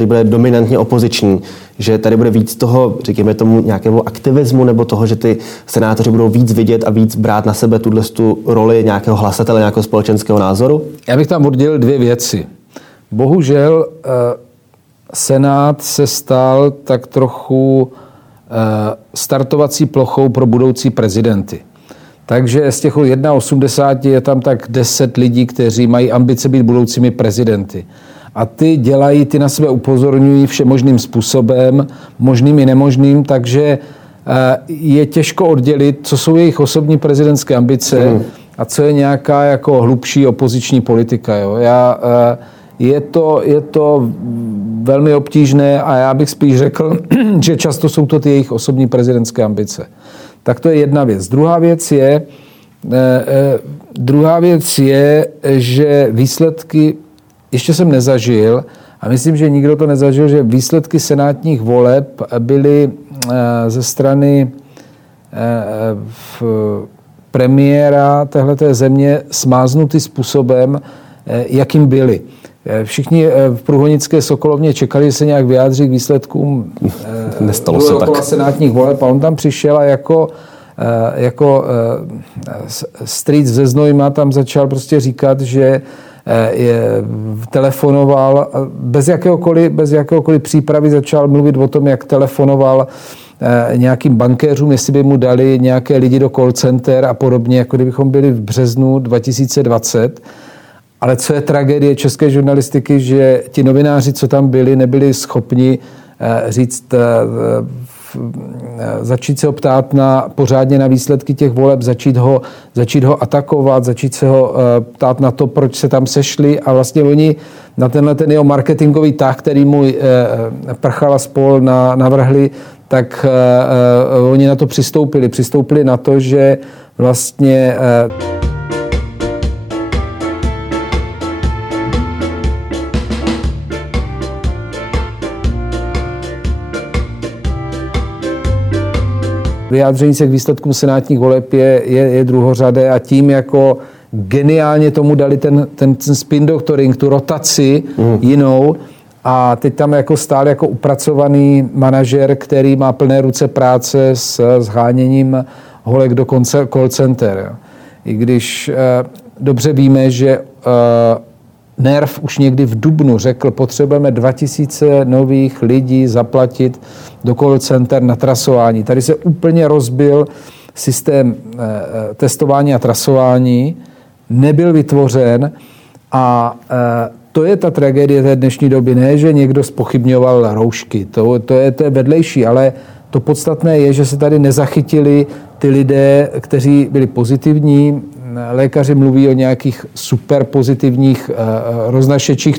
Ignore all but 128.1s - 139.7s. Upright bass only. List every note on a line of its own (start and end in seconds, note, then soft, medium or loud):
128.10 128.35 F2 medium
128.43 128.93 D2 medium
128.93 129.16 A#1 loud
129.22 129.40 A1 loud
129.43 129.85 A1 loud
129.93 130.36 E2 medium
130.43 130.86 C#2 medium
130.93 131.36 E2 loud
131.43 131.94 A1 loud
131.94 132.36 E2 medium
132.44 132.86 C#2 medium
132.94 133.36 C#2 medium
133.44 133.86 D2 medium
133.95 134.37 C2 medium
134.44 134.87 A1 loud
134.94 135.37 A1 medium
135.44 135.87 A#1 loud
135.95 136.37 C2 medium
136.45 136.87 D2 loud
136.95 137.37 A#1 medium
137.45 137.88 C2 loud
137.95 138.38 D2 medium
138.45 138.88 G1 medium
138.95 139.38 G1 medium
139.45 139.70 A1 loud